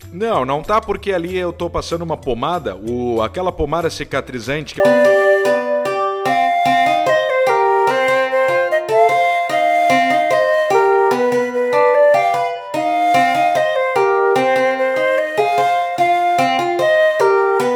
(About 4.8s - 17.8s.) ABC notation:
X:1
M:4/4
L:1/8
Q:1/4=148
K:Cm
V:1 name="Flute"
d6 z f- | f3 e c B2 c- | c c2 e f3 f- | f3 e2 B2 =B- |
=B B2 d f2 z f- | f3 e c B2 c- | c c2 e f3 f- | f3 e2 B2 =B |]
V:2 name="Cuban tres"
=B, G2 B,2 G2 C | z C E c2 G2 C | C2 F2 =A c2 E- | E C E c2 G2 =B, |
=B,2 D2 G =B2 E- | E C E c2 G2 C | C2 E2 A c2 F- | F C F c2 G2 =B, |]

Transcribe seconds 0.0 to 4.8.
Não, não tá porque ali eu tô passando uma pomada, o, aquela pomada cicatrizante que